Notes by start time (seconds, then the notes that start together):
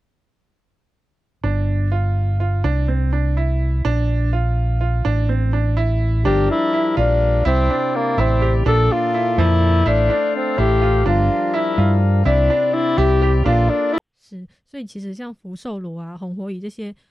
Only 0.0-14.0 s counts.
1.44 G1 D4
1.92 F4
2.40 F4
2.64 C2 D4
2.88 C4
3.13 D4
3.37 E4
3.85 A#1 D4
4.33 F4
4.81 F4
5.05 A1 D4
5.29 C4
5.53 D4
5.77 E4
6.25 G1 F3 G3 D4 G4 A#4
6.51 E4
6.73 E4
6.97 A#1 D4 F4
7.45 C2 C3 C4 E4 D5
7.70 D4
7.96 A#3
8.18 A1 C4 E4
8.42 G4
8.65 A#1 A#2 A#3 D4 A4 D5
8.92 F4
9.14 E4
9.38 F2 F3 E4
9.85 A1 A3 D4 E4 A4 C5 F5
10.10 D4
10.36 C4
10.58 A1 E4 G4
10.82 F4
11.05 G1 F3 G3 D4 F4 A#4
11.54 E4
11.78 G2 F4
12.24 C2 C3 C4 D4 E4 D5
12.50 D4
12.74 E4
12.98 C2 E4 G4
13.22 G4
13.44 A#1 A#3 D4 F4 A4 D5
13.70 D4
13.93 E4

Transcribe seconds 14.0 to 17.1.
是，所以其实像福寿螺啊、红火蚁这些。